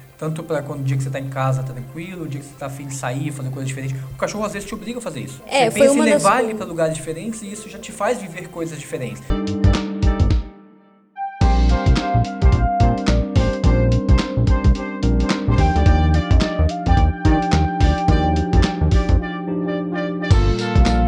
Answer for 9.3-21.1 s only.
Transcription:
Already playing: G3 D4 D#4 A4
9.47 G2, closed hi-hat
9.64 G2 D#4 G4 A4 D5, kick, closed hi-hat
9.74 snare, clap, closed hi-hat
10.02 G1 D#4 G4 A4 D5, kick, closed hi-hat
10.20 G1, kick, closed hi-hat
10.30 kick, snare
11.15 G5
11.41 A#1 G3 C4 D4 G4 A#4 C5, kick, closed hi-hat, crash
11.69 D4 G4 C5 F5, closed hi-hat
11.86 C2, kick, closed hi-hat
11.96 D4 G4 C5, snare, clap, closed hi-hat
12.14 A#1
12.25 F5, closed hi-hat
12.42 C2 D4 G4 C5, kick, closed hi-hat
12.52 A#1, kick, closed hi-hat
12.80 A#2 G3 C4 D4 G4 A#4 C5, kick, closed hi-hat
12.98 closed hi-hat
13.07 A#1 D5, snare, clap, closed hi-hat
13.36 A1 D4 G4 C5, kick, open hi-hat
13.53 closed hi-hat
13.63 A#1 G3 C4 C#4 D4 G4 A#4 C5, kick, closed hi-hat
13.71 D4
13.92 closed hi-hat
14.08 C2 D4 G4 C5, kick, closed hi-hat
14.19 snare, clap, closed hi-hat
14.37 A#1
14.47 D4 G4 C5, kick, closed hi-hat
14.64 C2, kick, closed hi-hat
14.75 D4 G4 C5, closed hi-hat
15.02 A#1 G3 C4 D4 A#4, closed hi-hat
15.20 D4 G4 C5, closed hi-hat
15.30 snare, clap, closed hi-hat
15.47 A#1 D4 G4 C5
15.58 D#2 F3 D4 D#4 G4 G5, kick, open hi-hat
15.75 D2 F4 G4 D5, closed hi-hat
15.86 D#2 F4 G4 D5, kick, closed hi-hat
16.14 F4 G4 D5 F5, closed hi-hat
16.31 F2 D#5, kick, closed hi-hat
16.41 F4 G4 D5, snare, clap, closed hi-hat
16.59 D#2
16.69 F5, closed hi-hat
16.86 F2 F4 G4 D5 G5, kick, closed hi-hat
16.97 D#2, kick, closed hi-hat
17.25 D#3 F3 D4 D#4 F4 G4 D5, kick, closed hi-hat
17.42 closed hi-hat
17.52 D#2, snare, clap, closed hi-hat
17.80 D2 F4 G4 D5, kick, open hi-hat
17.98 closed hi-hat
18.08 D#2 F3 D4 D#4 F4 F#4 G4 D5, kick, closed hi-hat
18.16 G4
18.36 closed hi-hat
18.53 F2 F4 G4 D5, kick, closed hi-hat
18.63 snare, clap, closed hi-hat
18.81 D#2
18.91 F4 G4 D5, kick, open hi-hat
19.09 F2, kick, closed hi-hat
19.19 F4 G4 D5
19.47 F3 D4 D#4 G4
19.64 F4 G4 D5
19.92 F4 G4 D5
20.20 F4 G4 D5
20.31 G1 A#2 G3 A#3 F4 A4, kick, closed hi-hat, crash, tambourine
20.58 A#3 F4 A4 F5, closed hi-hat, tambourine
20.75 C2, kick, closed hi-hat
20.86 A#1 A#3 F4 A4, snare, clap, closed hi-hat, tambourine

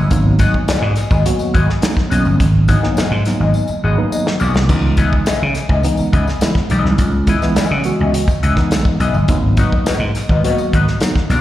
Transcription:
0.11 G#1 F#3 A#3 B3 D#4, kick, closed hi-hat, tambourine
0.39 B3 F#4 G#4 D#5, kick, closed hi-hat, tambourine
0.54 kick
0.68 B3 F#4 G#4 D#5, muted slap bass stroke, snare, closed hi-hat, tambourine
0.82 G#2
0.96 muted clean electric guitar stroke, snare, closed hi-hat, tambourine
1.10 G#1 B3 F#4 G#4 D#5, kick, tambourine
1.26 F#3 A#3 B3 F#4, closed hi-hat, tambourine
1.39 muted clean electric guitar stroke, muted slap bass stroke, tambourine
1.54 G#1 B3 F#4 G#4 D#5, kick, closed hi-hat
1.69 muted clean electric guitar stroke, snare
1.82 F#3 A#3 B3 D#4, muted clean electric guitar stroke, snare, closed hi-hat, tambourine
1.97 kick, snare
2.10 B1 F#3 A#3 B3 C#4 F#4 G#4 D#5, closed hi-hat, tambourine
2.25 G1, muted clean electric guitar stroke, tambourine
2.40 G#1, kick, closed hi-hat, tambourine
2.68 F#3 A#3 B3 D#4 F#4 G#4 D#5, kick, closed hi-hat, tambourine
2.83 F#3 A#3 B3 D#4, snare
2.97 B3 F#4 G#4 D#5, muted slap bass stroke, snare, closed hi-hat, tambourine
3.11 G#2
3.25 F#3 A#3 B3 D#4, muted clean electric guitar stroke, snare, closed hi-hat, tambourine
3.40 G#1 B3 F#4 G#4 D#5
3.54 tambourine
3.68 muted clean electric guitar stroke, muted slap bass stroke, tambourine
3.84 G#1 B3 F#4 G#4 D#5
3.97 F#3 A#3 B3 D#4 B4, muted clean electric guitar stroke
4.12 D#5, muted clean electric guitar stroke, tambourine
4.26 muted clean electric guitar stroke, snare
4.40 B1 B3 F#4 G#4 D#5, tambourine
4.54 C2, muted clean electric guitar stroke, snare, tambourine
4.69 C#2 E3 G#3 B3 D#4, kick, crash, tambourine
4.97 B3 E4 G#4 D#5, kick, closed hi-hat, tambourine
5.13 kick
5.26 B3 E4 G#4 D#5, muted slap bass stroke, snare, closed hi-hat, tambourine
5.42 C#3
5.55 muted clean electric guitar stroke, snare, closed hi-hat, tambourine
5.69 C#2 B3 E4 G#4 D#5, kick
5.83 E3 G#3 B3 D#4, closed hi-hat, tambourine
5.97 muted clean electric guitar stroke, muted slap bass stroke, tambourine
6.13 C#2 B3 E4 G#4 D#5, kick, closed hi-hat
6.27 muted clean electric guitar stroke, snare, tambourine
6.41 E3 G#3 B3 E4, muted clean electric guitar stroke, snare, closed hi-hat, tambourine
6.55 muted clean electric guitar stroke, kick, snare
6.70 B1 E3 G#3 B3 D#4 E4 G#4 D#5, closed hi-hat, tambourine
6.85 C2, muted clean electric guitar stroke, snare
6.98 C#2, kick, closed hi-hat, tambourine
7.27 E3 G#3 B3 E4 G#4 D#5, kick, closed hi-hat, tambourine
7.42 E3 G#3 B3 E4, snare, tambourine
7.56 B3 E4 G#4 D#5, muted slap bass stroke, snare, closed hi-hat, tambourine
7.71 C#3
7.84 E3 G#3 B3 F#4, muted clean electric guitar stroke, closed hi-hat, tambourine
8.00 C#2 B3 E4 G#4 D#5
8.14 closed hi-hat, tambourine
8.28 muted slap bass stroke, muted clean electric guitar stroke, kick, tambourine
8.43 C#2 B3 E4 G#4 D#5, closed hi-hat
8.57 E3 G#3 B3 D#4, muted clean electric guitar stroke, kick, snare, tambourine
8.71 muted clean electric guitar stroke, snare, closed hi-hat, tambourine
8.85 muted clean electric guitar stroke, kick
9.00 B1 B3 E4 G#4 D#5, closed hi-hat, tambourine
9.14 G1, muted clean electric guitar stroke, tambourine
9.28 G#1 F#3 A#3 B3 D#4, kick, closed hi-hat, tambourine
9.57 D#4 F#4 B4 D#5, kick, closed hi-hat, tambourine
9.72 kick
9.85 D#4 F#4 B4 D#5, muted slap bass stroke, snare, closed hi-hat, tambourine
9.99 G#2
10.15 muted clean electric guitar stroke, snare, closed hi-hat, tambourine
10.29 G#1 D#4 F#4 B4 D#5, kick
10.44 F#3 A#3 B3 D#4 F#4 B4 D#5, closed hi-hat, tambourine
10.57 muted slap bass stroke, muted clean electric guitar stroke, tambourine
10.73 G#1 D#4 F#4 B4 D#5, kick, closed hi-hat
10.88 muted clean electric guitar stroke, snare, tambourine
11.00 F#3 A#3 B3 D#4, muted clean electric guitar stroke, snare, closed hi-hat, tambourine
11.16 muted clean electric guitar stroke, kick, snare
11.30 B1 F#3 A#3 B3 D#4 F#4 B4 D#5, closed hi-hat, tambourine

